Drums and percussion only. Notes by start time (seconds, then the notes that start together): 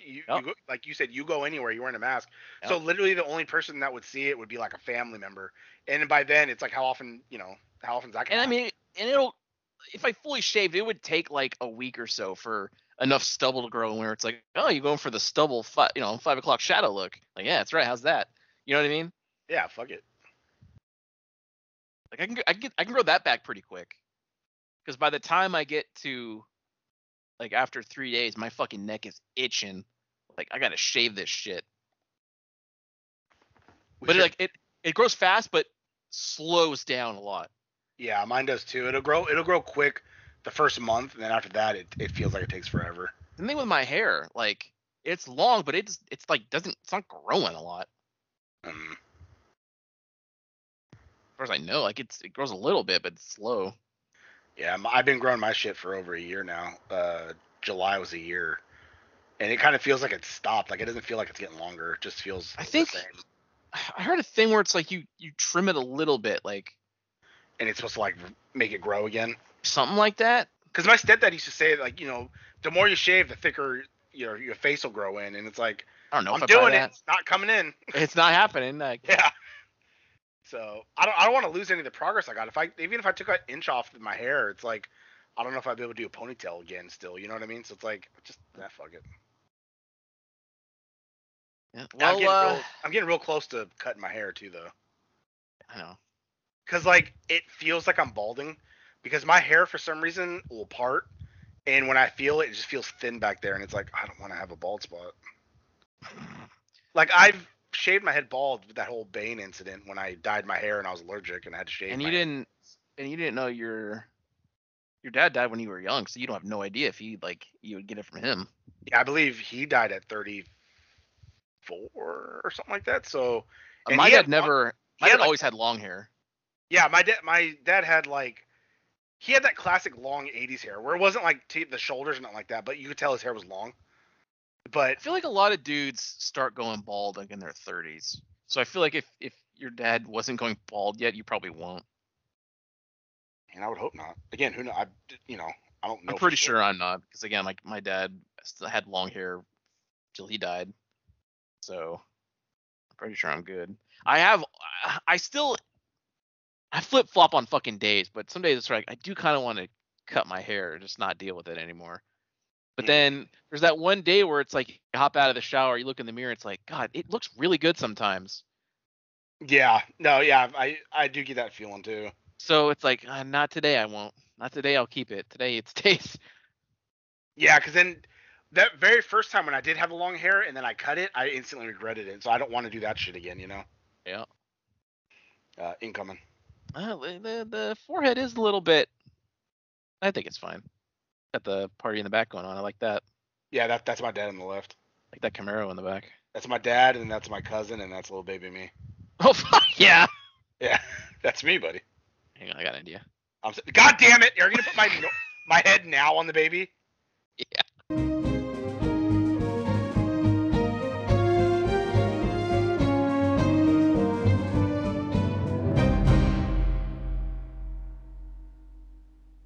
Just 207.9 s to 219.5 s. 207.97 snare
208.25 concert bass drum, snare
208.53 snare
208.67 snare
208.82 concert bass drum, snare
209.10 snare
209.25 snare
209.39 concert bass drum, snare
209.96 concert bass drum, snare
210.25 snare
210.53 concert bass drum, snare
210.81 snare
211.10 concert bass drum, snare
211.38 snare
211.52 snare
211.66 concert bass drum, snare
212.23 concert bass drum
212.51 snare
212.80 concert bass drum, snare
213.08 snare
213.23 snare
213.37 concert bass drum, snare
213.67 snare
213.81 snare
213.95 concert bass drum, snare
214.54 concert bass drum, snare
214.84 snare
215.14 concert bass drum, snare
215.46 snare
215.77 concert bass drum, snare
216.07 concert bass drum, snare, crash